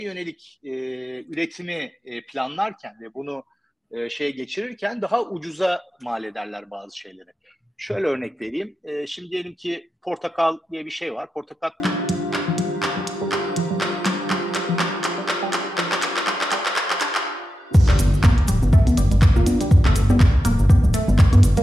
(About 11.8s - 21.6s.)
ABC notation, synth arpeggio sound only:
X:1
M:4/4
L:1/16
Q:"Swing 16ths" 1/4=122
K:Gm
V:1 name="Synth arpeggio sound" clef=bass
G, z G, z2 F, G, z2 G, z G, z2 F, G, | z2 G, z G, z2 F, G, z2 G, z G, z2 | F, G, z2 G, z G, z2 F, D z4 z | z G, z2 B, z G, z A, z G, z2 B, z G, |
z A, z G, z2 B, z G, z A, z G, z2 B, |]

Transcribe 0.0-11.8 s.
yönelik e, üretimi e, planlarken ve bunu e, şeye geçirirken daha ucuza mal ederler bazı şeyleri. Şöyle örnek vereyim. E, şimdi diyelim ki portakal diye bir şey var. Portakal